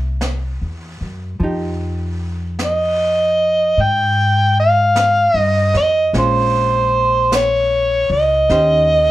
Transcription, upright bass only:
0.00 0.56 C2 medium
0.61 0.98 E2 soft
1.01 1.38 F#2 soft
1.40 3.73 F2 medium
3.77 5.31 G#2 medium
5.34 5.71 G2 soft
5.74 6.11 F2 soft
6.13 8.06 A#1 medium
8.10 8.47 C#2 medium
8.50 9.10 D#2 medium

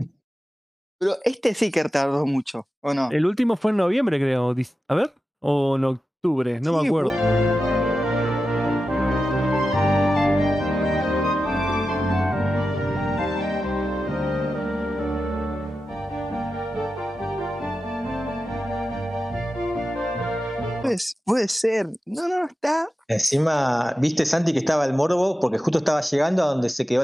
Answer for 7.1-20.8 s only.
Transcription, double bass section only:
7.17 7.55 A1 medium
7.60 7.98 A1 medium
8.03 8.41 A#1 medium
8.45 8.83 A#1 medium
8.87 9.25 C2 medium
9.30 9.68 C2 medium
9.73 10.11 G1 medium
10.17 10.55 G1 medium
10.60 10.98 D#2 medium
11.03 11.40 D#2 medium
11.46 11.84 F#1 medium
11.90 12.28 F#1 medium
12.32 12.72 G1 medium
12.76 13.19 F1 soft
13.20 13.63 D#2 soft
13.64 14.08 C2 soft
14.08 14.97 D2 soft
15.00 15.67 D2 soft
15.89 16.25 G1 soft
16.32 16.68 G1 soft
16.75 17.11 G1 soft
17.18 17.54 G1 soft
17.60 17.97 F#1 soft
18.04 18.40 F#1 soft
18.47 18.83 G1 soft
18.91 19.26 G1 soft
19.34 19.69 A#1 soft
19.76 20.11 A#1 soft
20.19 20.54 A#1 soft
20.61 20.83 A#1 soft

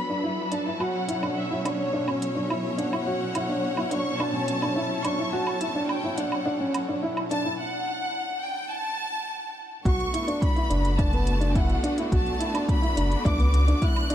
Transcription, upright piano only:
0.10 0.19 D4 medium
0.24 0.43 E4 medium
0.52 0.61 D4 medium
0.66 0.75 E4 medium
0.80 0.99 F#4 medium
1.08 1.18 E4 medium
1.22 1.41 D4 medium
1.51 1.60 E4 medium
1.65 1.84 D4 medium
1.93 2.03 D4 medium
2.07 2.26 C#4 medium
2.35 2.45 D4 medium
2.49 2.69 E4 medium
2.78 2.87 D4 medium
2.92 3.02 E4 medium
3.06 3.25 F#4 medium
3.35 3.44 E4 medium
3.49 3.68 D4 medium
3.77 3.87 E4 medium
3.91 4.10 D4 medium
4.20 4.29 D4 medium
4.34 4.53 C#4 medium
4.62 4.72 D4 medium
4.76 4.95 E4 medium
5.04 5.14 D4 medium
5.19 5.28 E4 medium
5.33 5.52 F#4 medium
5.61 5.71 E4 medium
5.75 5.94 D4 medium
6.04 6.13 E4 medium
6.18 6.37 D4 medium
6.46 6.55 D4 medium
6.60 6.79 C#4 medium
6.88 6.98 D4 medium
7.03 7.22 E4 medium
7.31 7.40 D4 medium
7.45 7.54 E4 medium
9.86 10.05 F#4 medium
10.14 10.23 E4 medium
10.28 10.47 D4 medium
10.56 10.66 E4 medium
10.70 10.89 D4 medium
10.98 11.08 D4 medium
11.13 11.32 B3 medium
11.41 11.50 D4 medium
11.55 11.74 E4 medium
11.83 11.93 D4 medium
11.98 12.07 E4 medium
12.12 12.31 F#4 medium
12.40 12.50 E4 medium
12.54 12.73 D4 medium
12.82 12.92 E4 medium
12.97 13.16 D4 medium
13.25 13.35 D4 loud
13.39 13.58 B3 medium
13.68 13.77 D4 medium
13.82 14.01 E4 medium
14.10 14.14 D4 medium

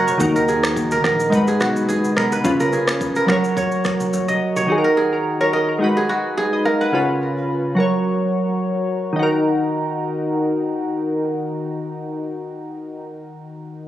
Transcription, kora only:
0.00 0.35 A#4 medium
0.00 0.94 C#5 medium
0.36 0.91 A#4 medium
0.49 1.47 G#4 medium
0.92 1.04 A#4 medium
1.04 2.16 A#4 medium
1.48 1.88 G#4 medium
1.60 3.07 F#4 medium
1.88 2.72 G#4 medium
2.17 2.38 A#4 medium
2.32 2.66 B4 medium
2.60 3.16 A#4 medium
2.73 4.09 G#4 medium
3.16 3.28 A#4 medium
3.29 4.56 A#4 medium
3.57 4.56 C#5 medium
4.28 5.35 D#5 medium
4.56 5.71 C#5 medium
4.84 5.40 A#4 medium
4.97 5.96 G#4 medium
5.41 5.53 A#4 medium
5.53 6.65 A#4 medium
5.97 6.37 G#4 medium
6.09 7.56 F#4 medium
6.37 7.74 G#4 medium
6.65 6.87 A#4 medium
6.81 8.04 B4 medium

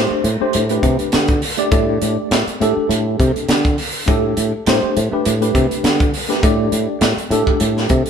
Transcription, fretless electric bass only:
0.11 muted fretless electric bass stroke soft
0.24 0.39 A2 medium
0.41 muted fretless electric bass stroke soft
0.55 0.81 A2 medium
0.83 0.97 C3 loud
1.01 muted fretless electric bass stroke soft
1.14 1.40 D3 medium
1.72 1.98 A2 loud
2.02 2.16 A2 medium
2.31 2.45 A2 medium
2.47 muted fretless electric bass stroke soft
2.61 2.75 A2 medium
2.77 muted fretless electric bass stroke soft
2.89 3.16 A2 medium
3.20 3.34 C3 loud
3.36 muted fretless electric bass stroke soft
3.49 3.75 D3 medium
4.08 4.34 A2 medium
4.37 4.51 A2 medium
4.67 4.81 A2 medium
4.83 muted fretless electric bass stroke soft
4.97 5.11 A2 medium
5.12 muted fretless electric bass stroke soft
5.26 5.52 A2 medium
5.55 5.69 C3 loud
5.71 muted fretless electric bass stroke soft
5.84 6.10 D3 medium
6.43 6.69 A2 medium
6.72 6.87 A2 medium
7.01 7.16 A2 medium
7.17 muted fretless electric bass stroke soft
7.31 7.45 A2 medium
7.47 muted fretless electric bass stroke soft
7.61 7.87 A2 medium
7.90 8.05 C3 medium

